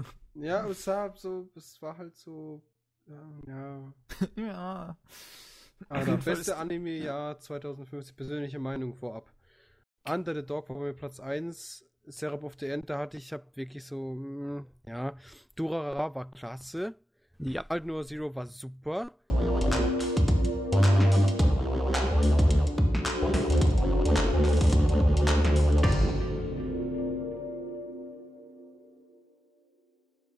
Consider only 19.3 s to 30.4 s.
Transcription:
19.30 19.58 A#1 loud
19.30 23.19 C4 medium
19.30 21.39 F4 medium
19.30 21.39 A#4 medium
19.30 22.64 D5 medium
19.61 19.71 G1 loud
19.61 closed hi-hat medium
19.73 19.86 A#1 loud
19.73 clap loud
19.73 closed hi-hat medium
20.00 clap soft
20.00 open hi-hat medium
20.17 kick loud
20.17 closed hi-hat soft
20.28 kick loud
20.28 closed hi-hat medium
20.45 closed hi-hat soft
20.72 21.25 G2 loud
20.72 closed hi-hat soft
20.84 clap loud
20.84 closed hi-hat medium
21.00 snare medium
21.12 open hi-hat medium
21.28 closed hi-hat soft
21.39 21.53 D2 loud
21.39 25.84 D4 loud
21.39 kick loud
21.39 closed hi-hat medium
21.44 25.84 F#4 medium
21.55 22.08 C2 loud
21.74 25.84 A4 medium
21.83 25.84 C5 medium
21.95 clap loud
21.95 closed hi-hat medium
22.11 22.64 D2 loud
22.23 open hi-hat medium
22.39 kick loud
22.39 closed hi-hat soft
22.51 closed hi-hat medium
22.67 closed hi-hat soft
22.78 kick loud
22.95 snare medium
23.06 clap loud
23.06 closed hi-hat medium
23.22 23.32 C2 loud
23.34 23.47 C2 loud
23.34 snare medium
23.34 open hi-hat medium
23.50 23.60 D2 loud
23.50 closed hi-hat soft
23.52 closed hi-hat soft
23.57 23.75 D2 loud
23.57 kick loud
23.57 closed hi-hat soft
23.61 closed hi-hat medium
23.67 closed hi-hat soft
23.71 closed hi-hat soft
23.78 24.03 F#1 loud
23.78 closed hi-hat soft
24.05 24.15 D2 loud
24.05 closed hi-hat medium
24.17 24.31 F#1 loud
24.17 clap loud
24.17 closed hi-hat medium
24.33 24.59 D2 loud
24.45 clap soft
24.45 open hi-hat soft
24.49 open hi-hat soft
24.53 open hi-hat soft
24.57 open hi-hat soft
24.61 24.86 D2 loud
24.61 kick loud
24.61 closed hi-hat medium
24.61 open hi-hat soft
24.64 open hi-hat soft
24.67 open hi-hat medium
24.70 kick loud
24.70 closed hi-hat medium
24.70 open hi-hat medium
24.89 25.42 D2 medium
24.89 closed hi-hat soft
25.00 kick medium
25.17 closed hi-hat medium
25.28 clap loud
25.28 closed hi-hat medium
25.44 25.82 D2 loud
25.44 snare medium
25.44 closed hi-hat soft
25.56 open hi-hat medium
25.72 closed hi-hat soft
25.78 closed hi-hat soft
25.83 26.09 G1 medium
25.83 28.02 C4 medium
25.83 26.05 F4 medium
25.83 26.05 G4 medium
25.83 26.05 A#4 medium
25.83 26.05 D5 medium
25.83 kick loud
25.83 closed hi-hat soft
25.83 crash medium
25.83 impact medium
25.92 28.02 F4 medium
25.92 closed hi-hat soft
26.02 28.02 A#4 medium
26.09 28.02 D5 medium

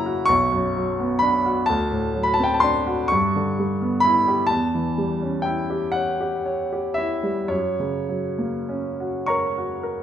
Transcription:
0.00 0.22 F#2 medium
0.00 0.32 C#3 soft
0.00 0.31 F#3 medium
0.00 0.31 A#3 soft
0.00 0.20 E4 medium
0.00 0.32 F#5 loud
0.00 0.27 A#5 loud
0.06 0.29 F#4 medium
0.26 1.64 B1 medium
0.26 1.20 C#6 loud
0.52 0.89 F#2 medium
0.77 1.13 F#3 medium
1.00 1.36 B3 medium
1.19 1.59 D4 medium
1.19 1.66 B5 loud
1.46 1.68 F#4 medium
1.66 3.07 D2 medium
1.66 2.22 A5 loud
1.92 2.29 A2 medium
2.15 2.52 F#3 medium
2.23 2.33 B5 medium
2.34 2.43 A5 medium
2.39 2.77 C4 soft
2.44 2.53 G5 medium
2.54 2.63 A5 medium
2.60 3.01 D4 medium
2.60 3.09 C6 loud
2.87 3.10 F#4 medium
3.08 4.47 G2 medium
3.08 4.02 C#6 loud
3.36 3.72 D3 medium
3.59 3.95 G3 medium
3.82 4.18 B3 medium
4.00 4.41 E4 medium
4.00 4.48 B5 loud
4.28 4.51 G4 medium
4.47 7.48 E2 medium
4.47 5.44 A5 loud
4.75 5.12 E3 medium
4.98 5.36 G3 medium
5.22 5.60 C#4 soft
5.42 5.85 E4 medium
5.42 5.93 G5 medium
5.70 6.10 G4 medium
5.92 6.36 C#5 medium
5.92 6.96 F#5 medium
6.21 6.61 G4 medium
6.46 6.87 C#5 medium
6.73 7.14 G4 medium
6.94 7.41 E4 medium
6.94 7.50 E5 medium
7.23 7.51 G3 soft
7.48 10.03 F#2 medium
7.48 9.26 C#5 medium
7.80 8.28 C#3 soft
8.09 8.58 F#3 soft
8.38 8.88 A#3 soft
8.69 9.17 C#4 soft
9.00 9.46 F#4 soft
9.26 9.74 A#4 medium
9.26 10.03 C#5 medium
9.26 10.03 A#5 medium
9.26 10.03 C#6 medium
9.58 10.01 F#4 soft
9.83 10.03 A#4 soft

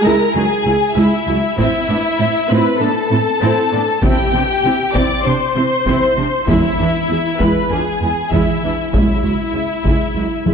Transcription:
0.04 0.13 C#2 medium
0.04 0.33 G#3 medium
0.04 0.33 E4 medium
0.04 0.35 A#4 medium
0.04 0.36 A#5 medium
0.34 0.44 C#2 soft
0.34 0.42 F#3 medium
0.34 0.43 D#4 soft
0.34 0.97 G#4 medium
0.34 0.95 G#5 medium
0.66 0.74 C#2 soft
0.66 0.74 G#3 soft
0.66 0.74 E4 soft
0.96 1.04 C#2 medium
0.96 1.25 G#3 medium
0.96 1.25 E4 medium
0.96 1.58 E4 medium
0.96 1.57 E5 medium
1.27 1.35 C#2 medium
1.27 1.35 F#3 medium
1.27 1.35 E4 soft
1.57 1.65 A2 medium
1.57 1.86 C4 medium
1.57 1.87 E4 medium
1.57 2.48 E4 medium
1.57 2.48 E5 medium
1.57 taiko medium
1.88 1.97 A2 soft
1.88 1.97 B3 soft
1.88 1.96 D4 soft
2.18 2.27 A2 soft
2.18 2.26 C4 soft
2.18 2.27 E4 soft
2.49 2.58 A2 medium
2.49 2.78 C4 medium
2.49 2.78 E4 medium
2.49 2.80 B4 medium
2.49 2.81 B5 medium
2.80 2.88 A2 soft
2.80 2.88 B3 soft
2.80 2.88 D4 soft
2.80 4.03 A4 medium
2.80 4.03 A5 medium
3.11 3.19 A2 soft
3.11 3.19 C4 soft
3.11 3.19 E4 soft
3.41 3.50 A2 medium
3.41 3.70 C4 medium
3.41 3.70 E4 medium
3.72 3.81 A2 soft
3.72 3.81 B3 soft
3.72 3.80 D4 medium
4.02 4.10 C3 medium
4.02 4.31 C4 medium
4.02 4.31 E4 medium
4.02 4.93 G4 medium
4.02 4.93 G5 medium
4.02 taiko medium
4.33 4.41 C3 soft
4.33 4.41 B3 soft
4.33 4.41 D4 soft
4.64 4.72 C3 soft
4.64 4.72 C4 soft
4.64 4.72 E4 soft
4.94 5.02 C3 medium
4.94 5.23 C4 medium
4.94 5.23 E4 medium
4.94 5.25 D5 medium
4.94 5.25 D6 medium
4.94 taiko medium
5.25 5.34 C3 soft
5.25 5.33 C4 soft
5.25 5.33 D4 soft
5.25 6.48 C5 medium
5.25 6.48 C6 medium
5.55 5.64 C3 soft
5.55 5.63 C4 soft
5.55 5.64 E4 soft
5.86 5.95 C3 medium
5.86 6.15 C4 soft
5.86 6.15 E4 soft
5.86 taiko medium
6.17 6.25 C3 soft
6.17 6.26 C4 soft
6.17 6.25 D4 soft
6.48 6.57 E2 medium
6.48 6.77 G#3 soft
6.48 6.77 E4 medium
6.48 7.38 E4 medium
6.48 7.38 E5 medium
6.48 taiko medium
6.78 6.87 E2 soft
6.78 6.87 E3 soft
6.78 6.86 D4 soft
7.09 7.17 E2 soft
7.09 7.18 G#3 soft
7.09 7.18 E4 soft
7.40 7.48 E2 medium
7.40 7.68 G#3 soft
7.40 7.69 E4 medium
7.40 7.71 B4 medium
7.40 7.71 B5 medium
7.40 taiko medium
7.70 7.78 E2 soft
7.70 7.80 D4 soft
7.70 7.80 F4 soft
7.70 8.32 G#4 soft
7.70 8.31 G#5 medium
8.01 8.09 E2 soft
8.01 8.11 G#3 soft
8.01 8.11 E4 soft
8.31 8.39 E2 soft
8.31 8.60 G#3 soft
8.31 8.60 E4 soft
8.31 8.92 E4 soft
8.31 8.91 E5 medium
8.31 taiko medium
8.62 8.70 E2 soft
8.62 8.71 E3 soft
8.62 8.71 D4 soft
8.92 9.01 C#2 soft
8.92 9.21 G#3 soft
8.92 9.21 E4 soft
8.92 10.53 E4 medium
8.92 10.53 E5 medium
8.92 taiko medium
9.23 9.31 C#2 soft
9.23 9.31 F#3 soft
9.23 9.31 E4 soft
9.54 9.62 C#2 soft
9.54 9.62 G#3 soft
9.54 9.62 E4 soft
9.85 9.93 C#2 soft
9.85 10.13 G#3 soft
9.85 10.13 E4 soft
9.85 taiko medium
10.16 10.24 C#2 soft
10.16 10.24 F#3 soft
10.16 10.24 E4 soft
10.46 10.53 C#2 soft
10.46 10.53 G#3 soft
10.46 10.53 E4 soft
10.46 taiko high medium

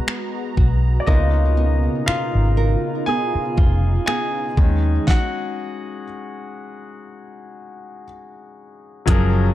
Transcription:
0.00 1.04 G#3 medium
0.00 1.07 G#3 medium
0.00 1.04 B3 medium
0.00 1.08 B3 medium
0.00 0.56 F#4 medium
0.00 1.04 F#4 medium
0.00 1.06 A#4 medium
0.00 1.09 B4 medium
0.00 4.54 A#5 medium
0.07 1.57 B3 medium
0.07 finger snap loud
0.57 0.97 B1 medium
0.57 1.18 F#4 medium
0.57 kick loud
1.00 1.07 D5 medium
1.06 1.87 C#2 medium
1.06 5.03 B2 medium
1.06 4.57 C#3 medium
1.06 4.54 C#3 medium
1.06 2.53 A#3 medium
1.06 2.54 B3 soft
1.06 5.03 D#4 medium
1.06 2.04 D#4 medium
1.06 4.54 F4 medium
1.06 2.07 F4 medium
1.06 2.56 A#4 medium
1.06 2.10 D#5 medium
1.06 kick medium
1.57 3.07 B3 medium
2.06 3.56 F4 medium
2.06 3.04 F4 medium
2.06 3.10 F5 medium
2.06 finger snap loud
2.06 muted fingered electric bass stroke soft
2.35 2.75 G#1 medium
2.57 4.68 A#4 medium
3.06 4.07 B3 medium
3.06 4.04 G#4 medium
3.06 4.05 G#5 loud
3.35 muted fingered electric bass stroke soft
3.57 3.97 F1 medium
3.57 4.68 F4 medium
3.57 kick loud
4.06 5.68 B3 medium
4.06 5.04 G#4 medium
4.06 5.10 G#5 medium
4.06 finger snap loud
4.57 4.97 D#2 medium
4.57 5.18 D#3 medium
4.57 6.03 G#3 medium
4.57 5.07 G#3 medium
4.57 6.04 C#4 medium
4.57 6.04 D#4 medium
4.57 kick loud
5.07 8.04 F#4 medium
5.07 8.03 F#5 medium
5.07 kick loud
5.07 snare medium
9.06 9.54 F#1 loud
9.06 9.54 F3 medium
9.06 9.54 F#3 medium
9.06 9.54 G#3 medium
9.06 9.54 C#4 medium
9.06 9.54 G#4 medium
9.06 9.54 A#4 medium
9.06 kick loud
9.06 closed hi-hat medium
9.10 9.54 A#4 medium

